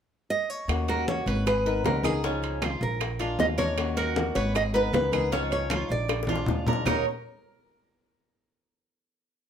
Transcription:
0.30 D#5
0.50 C#5
0.68 D#2 D#3 A#3 C#4 F#4, high bongo, high conga, high timbale, claves
0.88 F#4 A#4, high conga, high timbale
1.07 D#3 A#3 C#4 F#4 C#5, high bongo, high conga, low timbale
1.26 G#1 B4, high timbale
1.46 G#4 B4, muted nylon-string guitar stroke, high bongo, high timbale, claves
1.66 G#3 B3 D#4 A#4 B4, high conga
1.84 C#2 G#3 B3 D#4 A#4, high bongo, low bongo, high conga, high timbale, low timbale
2.03 G#3 B3 D#4 G#4 A#4, high conga, high timbale, claves
2.23 C#3 F3 G#3 C#4 D#4 F4, high bongo, high conga
2.43 high bongo, high conga, high timbale
2.62 F3 G#3 D#4 F4, high bongo, high conga, high timbale, low timbale, claves
2.81 A#1 A#4, high bongo, high conga
3.00 muted nylon-string guitar stroke, high bongo, high conga, high timbale, claves
3.19 G#3 D4 F4, high bongo, high conga, high timbale
3.39 D#2 F3 G#3 D4 F4 D#5, high bongo, low bongo, high conga, low timbale
3.58 G#3 D4 F4 A#4 C#5, high conga, high timbale
3.77 D#3 A#3 C#4 F#4, high bongo, high conga, high timbale, claves
3.97 F#4 A#4, high conga, high timbale
4.16 D#3 A#3 C#4 F#4, high bongo, high conga, low timbale
4.35 G#1 B4 C#5, high timbale
4.55 G#4 D#5, muted nylon-string guitar stroke, high bongo, high conga, high timbale, claves
4.74 G#3 B3 D#4 A#4 B4, high conga
4.93 C#2 G#3 B3 D#4 A#4 B4, high bongo, low bongo, high conga, high timbale, low timbale
5.12 G#3 B3 D#4 G#4 A#4, high conga, high timbale, claves
5.32 C#3 F3 G#3 C#4 D#4 F4 C#5, high bongo, high conga
5.51 C#5, high bongo, high conga, high timbale
5.70 F3 G#3 D#4 F4, high bongo, high conga, high timbale, low timbale, claves
5.89 A#1 D5, high bongo, high conga
6.08 muted nylon-string guitar stroke, high bongo, high conga, high timbale, claves
6.23 high bongo
6.27 G#3 D4 F4, high conga, high timbale
6.36 high bongo
6.46 D#2 F3 G#3 D4 F4, low bongo, low conga
6.67 G#3 D4 F4 A#4, low conga, low timbale
6.73 low bongo
6.86 D#2 D#3 A#3 C#4 D#4 F#4 A#4 C#5, low bongo, low conga, low timbale, claves

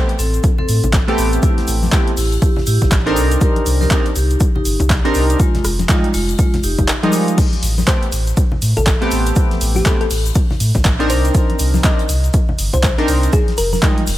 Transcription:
Already playing: A3 B3 C4 G4
0.09 closed hi-hat
0.19 A1 C4 A4, open hi-hat, shaker
0.34 closed hi-hat, shaker
0.43 kick, closed hi-hat, shaker
0.58 C4 A4, low conga
0.69 A2, open hi-hat, shaker
0.83 A1, closed hi-hat, low conga, shaker
0.93 kick, snare, clap, closed hi-hat, shaker
1.08 A3 B3 C4 G4 A4, cross-stick, snare, closed hi-hat
1.18 A1, open hi-hat, shaker
1.33 closed hi-hat, shaker
1.43 E4 G4, kick, closed hi-hat, shaker
1.58 snare, closed hi-hat, high conga
1.67 A1, open hi-hat, shaker
1.82 snare, high conga, shaker
1.92 A3 B3 C4 E4 G4, kick, snare, clap, closed hi-hat, shaker
2.08 closed hi-hat
2.17 A1 E4 G4, open hi-hat, shaker
2.32 closed hi-hat, shaker
2.42 E4 G4, kick, closed hi-hat, shaker
2.56 snare, low conga
2.66 A2 E4 G4, open hi-hat, shaker
2.81 A1, kick, snare, closed hi-hat, low conga, shaker
2.91 kick, snare, clap, closed hi-hat, shaker
3.06 C4 D4 D#4 A4 A#4, cross-stick, snare, closed hi-hat
3.16 C2, open hi-hat, shaker
3.31 closed hi-hat, shaker
3.41 G4 A#4, kick, closed hi-hat, shaker
3.56 closed hi-hat, high conga
3.66 C2, open hi-hat, shaker
3.81 G4 A#4, snare, high conga, shaker
3.90 C4 D4 D#4 A#4, kick, snare, clap, closed hi-hat, shaker
4.06 closed hi-hat
4.16 C2 D#4 G4, open hi-hat, shaker
4.30 closed hi-hat, shaker
4.40 kick, closed hi-hat, shaker
4.55 D#4 G4, low conga
4.65 G1, open hi-hat, shaker
4.80 C2, closed hi-hat, low conga, shaker
4.90 kick, snare, clap, closed hi-hat, shaker
5.04 C4 D4 D#4 G4 A#4, cross-stick, snare, closed hi-hat
5.14 C2, open hi-hat, shaker
5.30 closed hi-hat, shaker
5.40 G#3 F4, kick, closed hi-hat, shaker
5.54 snare, closed hi-hat, high conga, low conga
5.64 F1, cross-stick, open hi-hat, shaker
5.79 snare, closed hi-hat, high conga, shaker
5.89 F3 G3 G#3 D#4 F4, kick, snare, clap, closed hi-hat, shaker
6.04 closed hi-hat
6.14 F1 G#3 F4, open hi-hat, shaker
6.29 closed hi-hat, shaker
6.38 G#3 F4, kick, closed hi-hat, shaker
6.54 snare, closed hi-hat, low conga
6.63 F1 D#4 G4, open hi-hat, shaker
6.78 F1, kick, closed hi-hat, low conga, shaker
6.88 snare, clap, closed hi-hat, shaker
7.03 F3 G3 G#3 D#4 G4 A#4, cross-stick, snare, closed hi-hat
7.12 open hi-hat, shaker
7.28 closed hi-hat, shaker
7.38 kick, closed hi-hat, crash, ride, shaker
7.53 closed hi-hat, high conga
7.63 A1, open hi-hat, ride, shaker
7.78 snare, high conga, shaker
7.87 A3 B3 C4 G4 C5, kick, snare, clap, closed hi-hat, ride, shaker
8.03 closed hi-hat
8.12 A1, open hi-hat, ride, shaker
8.27 closed hi-hat, shaker
8.37 kick, closed hi-hat, ride, shaker
8.52 low conga
8.62 A2, open hi-hat, ride, shaker
8.77 A1 A4, closed hi-hat, low conga, shaker
8.86 A4, kick, snare, clap, closed hi-hat, ride, shaker
9.01 A3 B3 C4 G4, cross-stick, snare, closed hi-hat
9.11 A1, open hi-hat, ride, shaker
9.26 closed hi-hat, shaker
9.36 kick, closed hi-hat, ride, shaker
9.51 snare, closed hi-hat, high conga
9.61 A1, open hi-hat, ride, shaker
9.75 G4, snare, high conga, shaker
9.85 A3 B3 C4 G4 A4, kick, snare, clap, closed hi-hat, ride, shaker
10.01 A4, closed hi-hat
10.11 A1, open hi-hat, ride, shaker
10.26 closed hi-hat, shaker
10.35 kick, closed hi-hat, ride, shaker
10.51 snare, low conga
10.60 A2, open hi-hat, ride, shaker
10.75 A1, kick, snare, closed hi-hat, low conga, shaker
10.84 kick, snare, clap, closed hi-hat, ride, shaker
10.99 C4 D4 D#4 A#4, cross-stick, snare, closed hi-hat
11.10 C2 C5, open hi-hat, ride, shaker
11.25 closed hi-hat, shaker
11.34 kick, closed hi-hat, ride, shaker
11.50 closed hi-hat, high conga
11.59 C2, open hi-hat, ride, shaker
11.74 snare, high conga, shaker
11.84 C4 D4 D#4 A#4 D#5, kick, snare, clap, closed hi-hat, ride, shaker
11.99 closed hi-hat
12.09 C2, open hi-hat, ride, shaker
12.24 closed hi-hat, shaker
12.33 kick, closed hi-hat, ride, shaker
12.49 low conga
12.59 G1, open hi-hat, ride, shaker
12.73 C2 C5, closed hi-hat, low conga, shaker
12.83 C5, kick, snare, clap, closed hi-hat, ride, shaker
12.98 C4 D4 D#4 A#4, cross-stick, snare, closed hi-hat
13.08 C2, open hi-hat, ride, shaker
13.23 closed hi-hat, shaker
13.33 G#4, kick, closed hi-hat, ride, shaker
13.48 snare, closed hi-hat, high conga
13.57 F1 A#4, open hi-hat, ride, shaker
13.73 A#4, snare, high conga, shaker
13.82 F3 G3 G#3 D#4, kick, snare, clap, closed hi-hat, ride, shaker
13.98 closed hi-hat
14.07 F1, open hi-hat, ride, shaker

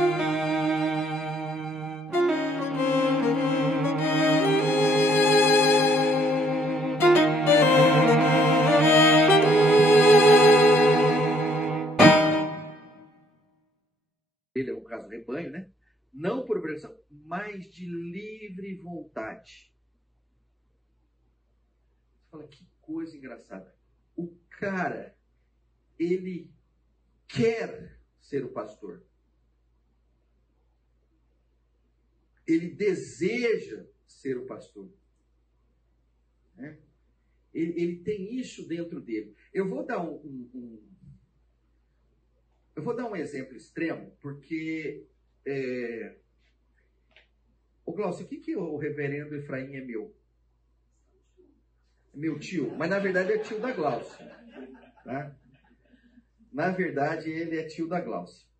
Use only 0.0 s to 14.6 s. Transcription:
Already playing: D#3 F4 F5 G5
0.18 D#4 D#5
2.13 D#3 C#4 F4 F5
2.29 D#4 D#5
2.59 C#4 C#5
2.75 C4 C5
3.22 A#3 A#4
3.37 C4 C5
3.83 C#4 C#5
3.99 C#4 D#4 D#5
4.43 G4 G5
4.59 C4 G#4 G#5
7.00 D#3 A#3 F4 F5
7.15 D#4 D#5
7.46 D4 D5
7.61 C4 C5
8.06 A#3 A#4
8.21 C4 C5
8.67 D4 D5
8.81 A#3 D#4 D#5
9.28 G4 G5
9.43 B3 G#4 G#5
11.99 D#3 G3 D#4 D#5

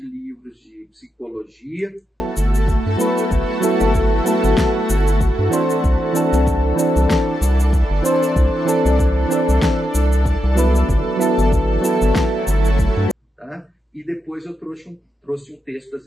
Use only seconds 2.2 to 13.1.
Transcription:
Already playing: A3 E4 F#4 A4
2.37 G1, cabasa
2.55 cabasa
2.68 kick, cabasa
2.86 G2
2.97 F#3 B3 E4 B4, cabasa
3.18 cabasa
3.31 G1, kick, cabasa
3.61 F#3 B3 E4 A4, cabasa
3.80 G1, high bongo, cabasa
3.94 kick, cabasa
4.24 F#3 B3 E4 A4, cabasa
4.44 G1, cabasa
4.55 F#3 B3 E4 A4, kick, snare, cabasa
4.90 G1, cabasa
5.07 cabasa
5.21 kick, cabasa
5.39 G2
5.50 E3 C4 D4 C5, cabasa
5.70 cabasa
5.84 C2 E3 D4 A4, kick, cabasa
6.13 E3 C4 D4 A4, cabasa
6.32 C2, high bongo, cabasa
6.47 kick, cabasa
6.76 E3 C4 D4 A4, cabasa
6.96 C2, cabasa
7.08 E3 C4 D4 A4, kick, snare, cabasa
7.41 C2, cabasa
7.60 cabasa
7.73 kick, cabasa
7.90 G1
8.02 E3 C4 D4 C5, cabasa
8.23 cabasa
8.36 C2, kick, cabasa
8.65 E3 C4 D4 A4, cabasa
8.85 C2, high bongo, cabasa
8.99 kick, cabasa
9.28 E3 C4 D4 A4, cabasa
9.49 C2, cabasa
9.61 E3 C4 D4 A4, kick, snare, cabasa
9.94 C2, cabasa
10.12 cabasa
10.26 kick, cabasa
10.43 C2
10.55 F#3 B3 E4 B4, cabasa
10.75 cabasa
10.89 G1 F#3 A3 E4, kick, cabasa
11.17 F#3 B3 E4
11.21 A4, cabasa
11.38 G1, high bongo, cabasa
11.52 kick, cabasa
11.81 F#3 B3 E4 A4, cabasa
12.02 G1, cabasa
12.13 F#3 B3 E4 A4, kick, snare, cabasa
12.47 G1, cabasa
12.65 cabasa
12.79 kick, cabasa
12.97 G2
13.08 F#3

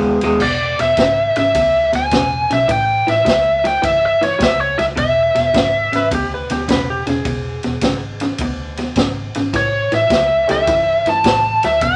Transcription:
Already playing: D#2 B2 G#3
0.21 D#2 B2 G#3, snare, ride
0.40 E1 E2 B2 D5, kick, snare, crash
0.79 E1 E2 B2 E5, snare, ride
0.97 G#1 E2 C#3, kick, snare, ride
1.36 G#1 E2 C#3 E5, snare, ride
1.55 D2 E2 B2, kick, ride
1.93 D2 E2 B2 G#5, snare, ride
2.11 E1 E2 C#3, kick, snare, ride
2.50 B1 E2 C#3 E5, snare, ride
2.68 A1 A2 E3 G5, kick, ride
3.07 A1 A2 E3 E5, snare, ride
3.25 C#2 A2 F#3, kick, snare, ride
3.64 A2 F#3 G5, snare, ride
3.82 G1 A2 E3 E5, kick, ride
4.06 E5
4.21 A2 E3 C#5, snare, ride
4.39 C#2 A2 F#3, kick, snare, ride
4.43 E5
4.61 C#5
4.78 C#2 A2 F#3 E5, snare, ride
4.96 E1 E2 B2 E5, kick, ride
5.35 E1 E2 B2, snare, ride
5.54 G#1 E2 C#3, kick, snare, ride
5.92 G#1 E2 C#3 B4, snare, ride
6.11 D2 E2 B2 G4, kick, ride
6.34 B4
6.50 D2 E2 B2 G4, snare, ride
6.68 E1 E2 C#3 B4, kick, snare, ride
6.90 G4
7.07 E1 E2 C#3 G#4, snare, ride
7.25 E1 E2 B2, kick, ride
7.63 E1 E2 B2, snare, ride
7.81 G#1 E2 C#3, kick, snare, ride
8.20 E2 C#3, snare, ride
8.38 D2 E2 B2, kick, ride
8.77 E2 B2, snare, ride
8.96 G#1 E2 C#3, kick, snare, ride
9.35 G#1 E2 C#3, snare, ride
9.53 A1 A2 E3 C#5, kick, snare, ride
9.92 A1 A2 E3 E5, snare, ride
10.10 C#2 A2 F#3, kick, snare, ride
10.47 C#2 A2 F#3 A3 C#4 E4 G4, snare, ride
10.51 E5
10.67 G1 A2 E3, kick, ride
11.05 G1 A2 E3 A5, snare, ride
11.24 A1 A2 F#3, kick, snare, ride
11.63 D2 A2 F#3 E5, snare, ride
11.81 E1 E2 B2 G5, kick, ride

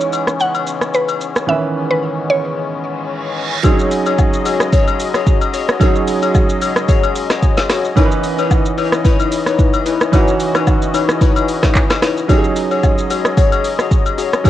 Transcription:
Already playing: C#3 E3 G#3 B3 C#4 D#4 B4 C#5
0.01 shaker
0.13 high agogo, shaker
0.27 cross-stick, shaker
0.40 F#5, shaker
0.55 high agogo, shaker
0.67 shaker
0.82 cross-stick, shaker
0.94 B4, shaker
1.09 high agogo, shaker
1.21 shaker
1.36 cross-stick, shaker
1.47 D#3 E3 C#4 B4 E5
1.91 B4
2.30 C#5
2.56 reverse cymbal
3.63 C#3 F#3 G#3 C4 D#4 F#4 G#4 C#5 D#5, kick, high agogo, shaker
3.71 C#4
3.79 shaker
3.91 open hi-hat, shaker
4.06 F#4 G#4 C#5, high agogo, shaker
4.18 kick, low woodblock, shaker
4.33 shaker
4.45 F#4 G#4 C#5, open hi-hat, high agogo, shaker
4.60 cross-stick, shaker
4.72 F#4 G#4 C#5, kick, shaker
4.87 high agogo, shaker
4.99 open hi-hat, shaker
5.14 F#4 G#4 C#5, cross-stick, shaker
5.26 kick, shaker
5.41 high agogo, shaker
5.53 F#4 G#4 C#5, open hi-hat, shaker
5.68 cross-stick, shaker
5.79 F#3 C#4 D#4 F#4 G#4 C#5, kick, high agogo, shaker
5.95 shaker
6.07 open hi-hat, shaker
6.22 F#4 G#4 C#5, high agogo, shaker
6.34 kick, low woodblock, shaker
6.49 shaker
6.61 F#4 G#4 C#5, open hi-hat, high agogo, shaker
6.76 cross-stick, shaker
6.88 F#4 G#4 C#5, kick, shaker
7.04 high agogo, shaker
7.16 open hi-hat, shaker
7.30 F#4 G#4 C#5, cross-stick, snare, shaker
7.43 kick, shaker
7.57 snare, high agogo, shaker
7.69 F#4 G#4 C#5, cross-stick, snare, open hi-hat, shaker
7.85 shaker
7.96 E3 B3 C#4 D#4 E4 A#4 B4 C#5, kick, high agogo, shaker
8.05 B4
8.11 shaker
8.24 open hi-hat, shaker
8.38 D#4 E4 B4 C#5, high agogo, shaker
8.51 kick, low woodblock, shaker
8.66 shaker
8.78 D#4 E4 B4 C#5, open hi-hat, high agogo, shaker
8.92 cross-stick, shaker
9.05 D#4 E4 B4 C#5, kick, shaker
9.20 high agogo, shaker
9.32 open hi-hat, shaker
9.46 D#4 E4 B4 C#5, cross-stick, shaker
9.59 kick, shaker
9.74 high agogo, shaker
9.86 D#4 E4 B4 C#5, open hi-hat, shaker
10.01 cross-stick, shaker
10.12 E3 C#4 D#4 E4 F#4 B4 C#5, kick, high agogo, shaker
10.28 shaker
10.40 open hi-hat, shaker
10.55 D#4 E4 B4 C#5, cross-stick, high agogo, shaker
10.67 kick, low woodblock, shaker
10.82 shaker
10.94 D#4 E4 B4 C#5, open hi-hat, high agogo, shaker
11.09 cross-stick, shaker
11.21 D#4 E4 B4 C#5, kick, shaker
11.36 high agogo, shaker
11.48 open hi-hat, shaker
11.63 D#4 E4 B4 C#5, kick, cross-stick, snare, shaker
11.75 kick, clap, shaker
11.90 cross-stick, snare, high agogo, shaker
12.02 D#4 E4 B4 C#5, cross-stick, snare, open hi-hat, shaker
12.17 shaker
12.28 F#3 G#3 C#4 D#4 F#4 G4 G#4 C#5, kick, high agogo, shaker
12.38 G#4
12.44 shaker
12.56 open hi-hat, shaker
12.71 F#4 G#4 C#5, high agogo, shaker
12.83 kick, low woodblock, shaker
12.98 shaker
13.10 F#4 G#4 C#5, open hi-hat, high agogo, shaker
13.25 cross-stick, shaker
13.37 F#4 G#4 C#5, kick, shaker
13.52 high agogo, shaker
13.64 open hi-hat, shaker
13.79 F#4 G#4 C#5, cross-stick, shaker
13.91 kick, shaker
14.06 high agogo, shaker
14.18 F#4 G#4 C#5, open hi-hat, shaker
14.33 cross-stick, shaker
14.44 F#3 C#4 F#4 G#4 C#5, kick, high agogo, shaker

